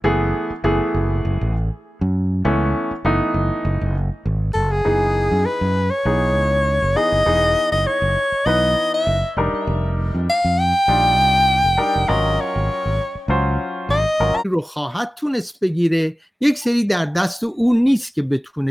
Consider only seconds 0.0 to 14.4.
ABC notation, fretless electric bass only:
X:1
M:4/4
L:1/16
Q:"Swing 16ths" 1/4=100
K:F#dor
V:1 name="Fretless electric bass" clef=bass
F,,,2 z2 F,,, z F,,,2 F,,, A,,,2 z2 F,,3 | C,,2 z2 F,,, z F,,, z F,,, F,,,2 z G,,,2 F,,,2 | F,,,3 F,, z F,,2 z B,,,2 C,,3 F,,, z F,,, | E,,,2 z F,,, z F,,, z2 B,,,2 z2 F,,, z =F,,, z |
=F,,,3 =F,, z F,,2 z _B,,,2 =C,,3 F,,, z F,,, | G,,,2 z G,,, z G,,, z2 C,,2 z2 G,,, z G,,, z |]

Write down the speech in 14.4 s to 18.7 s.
رو خواهد تونست بگیره یک سری در دست او نیست که بتونه